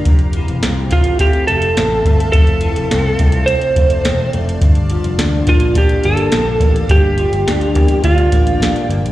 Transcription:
<<
  \new Staff \with { instrumentName = "Ambient pad" } { \time 4/4 \key f \major \tempo 4 = 105 << { <f'' a''>1~ | <f'' a''>1 | g'1~ | g'1 | } \\ { e''1 | d''1 | f''1 | g''1 | } >> }
  \new Staff \with { instrumentName = "Electric slide guitar" } { \time 4/4 \key f \major r4. f'8 g'8 a'4. | a'2 c''4. r8 | r4. f'8 g'8 a'4. | g'2 f'4. r8 | }
  \new Staff \with { instrumentName = "Clean electric guitar" } { \time 4/4 \key f \major f,8 e8 c'8 a8 c'8 a8 c'8 a8 | f,8 e8 c'8 a8 c'8 a8 c'8 a8 | g,8 f8 d'8 bes8 d'8 bes8 c'16 d'16 bes8 | g,8 f8 d'8 bes8 d'8 bes8 d'8 bes8 | }
  \new Staff \with { instrumentName = "Picked electric bass" } { \clef bass \time 4/4 \key f \major f,,8. e,,16 c,8 a,,4 f,,8 a,,8 g,,8 | f,,8. f,,16 c,8 c,8. r16 f,,8 e,,8 f,,8 | g,,8. f,,16 d,8 bes,,4 g,,8 bes,,8 a,,8 | g,,8. g,,16 d,8 e,8 d,8 a,,8 bes,,16 r16 g,,16 bes,,16 | }
  \new DrumStaff \with { instrumentName = "Drums" } \drummode { \time 4/4 <hh bd>16 hh16 hh16 hh16 <hh sn>8 <hh bd sn>16 hh16 <hh bd>16 hh16 hh16 hh16 <hh sn>8 <hh bd>16 hh16 | <hh bd>16 hh16 hh16 hh16 <hh sn>8 <hh bd>16 hh16 hh16 hh16 <hh bd>16 hh16 <hh sn>8 hh16 hh16 | <hh bd>16 hh16 hh16 hh16 <hh sn>8 <hh bd sn>16 hh16 <hh bd>16 hh16 hh16 hh16 <hh sn>8 <hh bd>16 hh16 | <hh bd>8 hh16 hh16 <hh sn>16 hh16 <hh bd>16 hh16 <hh bd>16 hh16 <hh bd>16 hh16 <hh sn>16 hh16 hh16 hh16 | }
>>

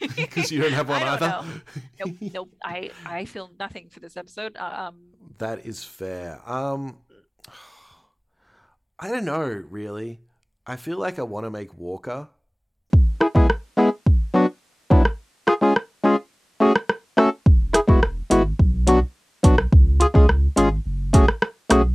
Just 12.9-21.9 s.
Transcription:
<<
  \new Staff \with { instrumentName = "Synth stab" } { \time 4/4 \key fis \minor \tempo 4 = 106 r8 <e' gis'>16 <gis b e' gis'>16 r8 <gis b e' gis'>16 r8. <fis b d' fis'>16 r8. <fis b d' e'>16 r16 | r8 <eis' gis'>16 <gis cis' eis' gis'>16 r8 <gis cis' eis' gis'>16 r8. <a cis' fis' gis'>16 r8. <a cis' fis' a'>16 r16 | r8 <e' gis'>16 <gis b e' fis'>16 r8 <gis b e' fis'>16 r8. <fis b d' fis'>16 r8. <fis b d' fis'>16 r16 | r8 <eis' gis'>16 <gis cis' eis' gis'>16 r8 <gis cis' eis' gis'>16 r8. <a cis' fis' gis'>16 r8. <a cis' fis' gis'>16 r16 | }
  \new Staff \with { instrumentName = "Sub bass" } { \clef bass \time 4/4 \key fis \minor r1 | r1 | e,,8. e,,8. gis,,8 b,,4 r8 b,,8 | cis,8. cis,8. gis,,8 fis,,4 r8 b,,8 | }
  \new DrumStaff \with { instrumentName = "Drums" } \drummode { \time 4/4 bd8 ss16 bd16 ss4 bd4 r8 bd16 ss16 | r8 ss8 ss4 r8. ss16 ss8 ss8 | bd8 <hh ss>16 bd16 ss8 hh8 bd8 hh8 r8 <hh bd>16 ss16 | bd8 hh16 bd16 ss8 hh8 r8 <hh bd>16 ss16 ss8 <hh ss>8 | }
>>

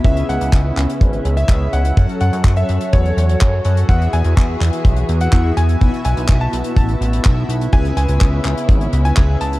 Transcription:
<<
  \new Staff \with { instrumentName = "Electric grand piano" } { \time 4/4 \key cis \minor \tempo 4 = 125 e''8 fis''8 r4. r16 e''8 r16 fis''8~ | fis''16 r16 fis''8 r16 e''8 r16 cis''4.~ cis''16 r16 | fis''8 gis''8 r4. r16 fis''8 r16 gis''8~ | gis''16 r16 gis''8 r16 a''8 r16 a''4.~ a''16 r16 |
gis''8 gis''8 r4. r16 gis''8 r16 a''8 | }
  \new Staff \with { instrumentName = "Analog polysynth" } { \time 4/4 \key cis \minor <cis cis' gis' b' e''>2. <cis cis' gis' b' e''>4 | <fis cis' fis' a' fis''>2. r8 <cis' fis' a' fis''>8 | <e b fis' gis' e''>2. <e b fis' gis' e''>4 | <b, b e' fis' e''>2. <b, b e' fis' e''>4 |
<cis cis' gis' b' e''>2. <cis cis' gis' b' e''>4 | }
  \new Staff \with { instrumentName = "String section" } { \time 4/4 \key cis \minor <b cis' e'>1 | <fis fis' a' cis''>1 | <e e' gis'>1 | b1 |
<b cis' e'>1 | }
  \new Staff \with { instrumentName = "Analog synth bass" } { \clef bass \time 4/4 \key cis \minor cis,8 cis,16 cis,16 cis,8 cis,16 r16 gis,,8 cis,8 cis,8 cis,8 | fis,16 r16 fis,16 fis,16 fis,8 fis,16 r16 e,8 e,8 fis,8 fis,8 | e,8 e,16 e,16 e,8 e,16 r16 b,,8 e,8 e,8 e,8 | b,,16 r16 b,,16 b,,16 b,,8 b,,16 r16 a,,8 a,,8 b,,8 b,,8 |
cis,8 cis,16 cis,16 cis,8 cis,16 r16 gis,,8 cis,8 cis,8 cis,8 | }
  \new DrumStaff \with { instrumentName = "Drums" } \drummode { \time 4/4 <hh bd>16 hh16 hh16 hh16 <hc hh bd>8 <hc hh>16 hh16 <hh bd>16 hh16 hh16 hh16 <hc hh bd>8 hh16 hh16 | <hh bd>16 hh16 hh16 hh16 <hc hh bd>16 hh16 hh16 hh16 <hh bd>16 hh16 hh16 hh16 <hc hh bd>8 hh16 hh16 | <hh bd>16 hh16 hh16 hh16 <hc hh bd>8 <hc hh>16 hh16 <hh bd>16 hh16 hh16 hh16 <hc hh bd>8 hh16 hh16 | <hh bd>16 hh16 hh16 hh16 <hc hh bd>8 hh16 hh16 <hh bd>16 hh16 hh16 hh16 <hc hh bd>8 hh16 hh16 |
<hh bd>16 hh16 hh16 hh16 <hc hh bd>8 <hc hh>16 hh16 <hh bd>16 hh16 hh16 hh16 <hc hh bd>8 hh16 hh16 | }
>>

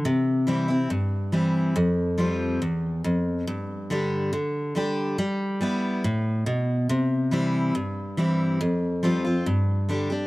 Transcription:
\new Staff \with { instrumentName = "Steel-string acoustic guitar" } { \clef bass \time 4/4 \key c \lydian \tempo 4 = 140 << { r4 <e g c' e'>8 <c' e'>8 r4 <e g c' e'>4 | r4 <f g c' f'>4 r2 | r4 <d g d' g'>4 r4 <d g d' g'>4 | r4 <g b e'>4 r2 |
r4 <e g c' e'>4 r4 <e g c' e'>4 | r4 <f g c' f'>8 <c' f'>8 r4 <d g d' g'>8 <d' g'>8 | } \\ { c2 g,2 | f,2 e,4 f,4 | g,2 d2 | g2 a,4 b,4 |
c2 g,2 | f,2 g,2 | } >> }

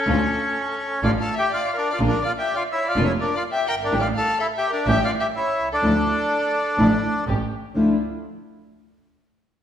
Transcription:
<<
  \new Staff \with { instrumentName = "Violin" } { \time 4/4 \key d \minor \tempo 4 = 125 a'2 \tuplet 3/2 { d''8 f''8 e''8 d''8. bes'8 d''16~ } | \tuplet 3/2 { d''16 bes'8 d''8 e''16~ e''16 d''8 cis''8 d''16~ d''16 cis''8 bes'8 d''16~ d''16 e''8 g''8 bes'16~ } | \tuplet 3/2 { bes'16 d''8 f''8. a'8 e''8 bes'8 e''8 d''8 e''8 } cis''8. a'16~ | a'2. r4 |
r1 | }
  \new Staff \with { instrumentName = "Bandoneon" } { \time 4/4 \key d \minor <cis' cis''>2 \tuplet 3/2 { <f' f''>8 <a' a''>8 <g' g''>8 <f' f''>8. <d' d''>8 <f' f''>16~ } | \tuplet 3/2 { <f' f''>16 <d' d''>8 <f' f''>8 <g' g''>16~ <g' g''>16 <f' f''>8 <e' e''>8 <f' f''>16~ <f' f''>16 <e' e''>8 <d' d''>8 <f' f''>16~ <f' f''>16 <g' g''>8 <bes' bes''>8 <d' d''>16~ } | \tuplet 3/2 { <d' d''>16 <f' f''>8 <a' a''>8. <e' e''>8 <g' g''>8 <d' d''>8 <g' g''>8 <f' f''>8 <g' g''>8 } <e' e''>8. <d' d''>16~ | <d' d''>2. r4 |
r1 | }
  \new Staff \with { instrumentName = "String section" } { \time 4/4 \key d \minor <a d' f'>8 r4. <a d' f'>8 r4. | <bes d' f'>8 r4. <bes d' f'>8 r4. | <a d' g'>8 r4. <a cis' g'>8 r4. | <f d' e'>8 r4. <f d' e'>8 r8 <a cis' g'>8 r8 |
<d' e' f'>8 r2. r8 | }
  \new Staff \with { instrumentName = "Nylon-string guitar" } { \time 4/4 \key d \minor <d a d' f'>8 r4. <d a d' f'>8 r4. | <d bes d' f'>8 r4. <d bes d' f'>8 r4. | <d g d' e'>8 r4. <e g cis' e'>8 r4. | <d f a d' e'>8 r4. <d f a d' e'>8 r4. |
<d f a d' e'>8 r2. r8 | }
  \new Staff \with { instrumentName = "Double bass" } { \clef bass \time 4/4 \key d \minor d,8 r4. a,,8 r4. | bes,,8 r4. f,,8 r4 g,,8 | a,,8 r4. a,,8 r4 c,8 | d,8 r4. a,,8 r8 a,,8 r8 |
d,8 r2. r8 | }
>>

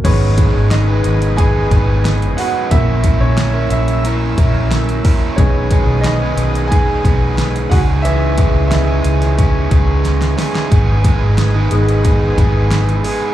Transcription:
<<
  \new Staff \with { instrumentName = "Analog synth pad" } { \time 4/4 \key gis \minor \tempo 4 = 90 << { dis'''1 | e'''1 | dis'''1~ | dis'''1 |
dis'''1 | } \\ { <b' dis'' gis''>1 | <cis'' e'' ais''>1 | <b' dis'' gis''>2.~ <b' dis'' gis''>8 <cis'' gis''>8~ | <cis'' gis''>1 |
<b' dis'' gis''>1 | } >> }
  \new Staff \with { instrumentName = "Grand piano" } { \time 4/4 \key gis \minor <cis' cis''>4 <dis' dis''>4 <gis' gis''>4. <fis' fis''>8 | e''8. <cis' cis''>8. <e' e''>2 r8 | <cis' cis''>4 <dis' dis''>4 <gis' gis''>4 r8 <fis' fis''>8 | <e e''>4 <gis' e''>2 r4 |
r1 | }
  \new Staff \with { instrumentName = "Grand piano" } { \time 4/4 \key gis \minor <gis b dis'>8 r2. r8 | <ais cis' e'>1 | <gis b dis'>2.~ <gis b dis'>8 r8 | r4 <e cis' dis''>4. r4. |
r4. <gis b dis'>4. r4 | }
  \new Staff \with { instrumentName = "Overdriven electric guitar" } { \time 4/4 \key gis \minor <gis b dis' b'>8 <gis, dis gis b dis' b'>8. <gis, dis gis b dis' b'>8. <gis b dis' b'>8 <gis b dis' b'>4 <gis b dis' b'>8 | <ais cis' e' ais'>8 <ais cis' e' ais'>8. <ais cis' e' ais'>8. <ais cis' e' ais'>8 <ais cis' e' ais'>4 <ais cis' e' ais'>8 | <gis b dis' gis'>8 <b, dis gis b dis' gis'>8. <b, dis gis b dis' gis'>8. <gis b dis' gis'>8 <gis b dis' gis'>4 <gis cis' dis' gis'>8 | <gis cis' dis' gis'>8 <cis e gis cis' dis' gis'>8. <cis e gis cis' dis' gis'>8. <gis cis' dis' gis'>8 <gis cis' dis' gis'>4 <gis cis' dis' gis'>8 |
<gis b dis' gis'>8 <gis, dis gis b dis' gis'>8. <gis, dis gis b dis' gis'>8. <gis b dis' gis'>8 <gis b dis' gis'>4 <gis b dis' gis'>8 | }
  \new Staff \with { instrumentName = "Fingered electric bass" } { \clef bass \time 4/4 \key gis \minor gis,,8. gis,,8. gis,,4 gis,,4 r8 | ais,,8. ais,,8. ais,,4 ais,,4 r8 | b,,8. b,,8. b,,4 b,,4 cis,8~ | cis,8. cis,8. cis,4 cis,4 r8 |
gis,,8. gis,,8. gis,,4 gis,,4 r8 | }
  \new DrumStaff \with { instrumentName = "Drums" } \drummode { \time 4/4 <cymc hh bd>8 <hh bd>8 <hh sn>8 hh16 hh16 <hh bd>8 <hh bd>8 <hh sn>16 hh16 hho8 | <hh bd>8 <hh bd>8 <hh sn>8 hh16 hh16 hh8 <hh bd>8 <hh sn>16 hh16 <hho bd>8 | <hh bd>8 <hh bd>8 <hh sn>8 hh16 hh16 <hh bd>8 <hh bd>8 <hh sn>16 hh16 <hho bd>8 | hh8 <hh bd>8 <hh sn>8 hh16 <hh sn>16 <hh bd>8 <hh bd>8 <hh sn>16 <hh sn>16 <hho sn>16 sn16 |
<hh bd>8 <hh bd>8 <hh sn>8 hh16 hh16 <hh bd>8 <hh bd>8 <hh sn>16 hh16 hho8 | }
>>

